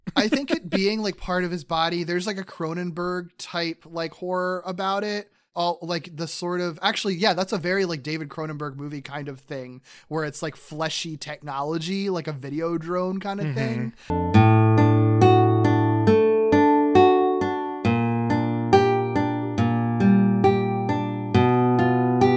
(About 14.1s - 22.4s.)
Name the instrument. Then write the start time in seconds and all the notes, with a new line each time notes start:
nylon-string guitar
Already playing: F2 A3 D4 A4
14.34 A2
14.78 D4
15.21 F#4
15.64 D4
16.07 A3
16.52 D4
16.95 F#4
17.41 D4
17.85 A#2
18.30 D4
18.73 G4
19.16 D4
19.58 A#2
20.00 G3
20.44 G4
20.89 D4
21.34 B2
21.79 F4
22.21 G4